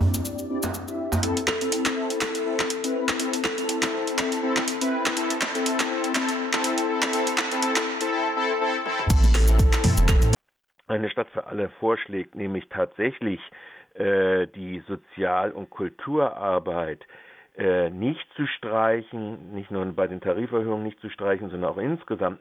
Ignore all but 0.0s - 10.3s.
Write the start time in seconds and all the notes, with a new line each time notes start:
0.00 C4 D4 E4 G4 D5, djembe tone, djembe bass
0.14 djembe tone, cabasa
0.25 cabasa
0.38 cabasa
0.49 C4 D4 E4 G4 D5
0.63 djembe slap, cabasa
0.74 cabasa
0.87 C4 D4 E4 G4 E5, cabasa
1.12 djembe slap, djembe tone, cabasa
1.23 C4 E4 A4, closed hi-hat
1.37 closed hi-hat
1.48 A4, clap
1.61 C4 E4 A4, closed hi-hat
1.72 closed hi-hat
1.86 clap, closed hi-hat
1.97 C4 E4 A4
2.10 closed hi-hat
2.21 A4, clap, closed hi-hat
2.35 closed hi-hat
2.46 C4 E4 A4
2.60 clap
2.70 closed hi-hat
2.84 C4 E4 B4, closed hi-hat
3.09 clap, closed hi-hat
3.20 C4 E4 A4, closed hi-hat
3.33 closed hi-hat
3.44 A4, clap
3.58 C4 E4 A4, closed hi-hat
3.69 closed hi-hat
3.83 clap, closed hi-hat
3.93 C4 E4 A4
4.07 closed hi-hat
4.18 clap, closed hi-hat
4.32 closed hi-hat
4.43 C4 E4 A4
4.57 clap
4.68 closed hi-hat
4.81 C4 E4 B4, closed hi-hat
5.06 clap, closed hi-hat
5.16 C4 E4 A4, closed hi-hat
5.30 closed hi-hat
5.41 clap
5.55 C4 E4 A4, closed hi-hat
5.66 closed hi-hat
5.80 clap, closed hi-hat
5.90 C4 E4 A4
6.04 closed hi-hat
6.15 C4 E4 A4, clap, closed hi-hat
6.29 closed hi-hat
6.53 C4 E4 A4, clap
6.64 closed hi-hat
6.78 closed hi-hat
6.89 C4 E4 A4
7.02 clap, closed hi-hat
7.13 C4 E4 A4, closed hi-hat
7.27 closed hi-hat
7.38 clap
7.51 C4 E4 A4, closed hi-hat
7.62 C4 E4 A4, closed hi-hat
7.76 clap, closed hi-hat
8.01 C4 E4 A4, closed hi-hat
8.12 C4 E4 A4
8.36 C4 E4 A4
8.61 C4 E4 A4
8.86 C4 E4 A4, high tom
8.99 mid tom
9.10 A1 C4 E4 A4, kick, closed hi-hat, crash, cabasa
9.23 closed hi-hat, high conga, cabasa
9.35 A4, clap, open hi-hat
9.48 C4 E4 A4, closed hi-hat, cabasa
9.59 kick, closed hi-hat, cabasa
9.73 clap, closed hi-hat, cabasa
9.84 C4 E4 A4, open hi-hat, mid tom, low conga, djembe bass
9.97 E1, closed hi-hat, high conga, cabasa
10.08 A4, kick, clap, closed hi-hat, djembe tone, low conga, cabasa
10.22 A2, closed hi-hat, cabasa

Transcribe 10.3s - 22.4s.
eine Stadt für alle vorschlägt, nämlich tatsächlich äh, die Sozial- und Kulturarbeit äh, nicht zu streichen, nicht nur bei den Tariferhöhungen nicht zu streichen, sondern auch insgesamt